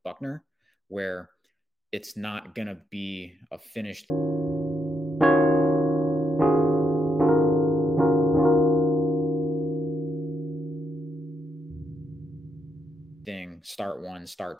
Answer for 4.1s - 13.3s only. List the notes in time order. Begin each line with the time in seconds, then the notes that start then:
Already playing: D#3 C#4 F4 F#4 C#5
5.21 D#3 C#4 F4 F#4 C#5
6.39 D#3 C#4 F4 F#4 G#4
7.19 D#3 C#4 F4 F#4 A4
7.29 A#4
7.98 D#3 C#4 F4 F#4 A#4
8.34 D#3 C#4
8.39 F4 F#4
8.45 A#4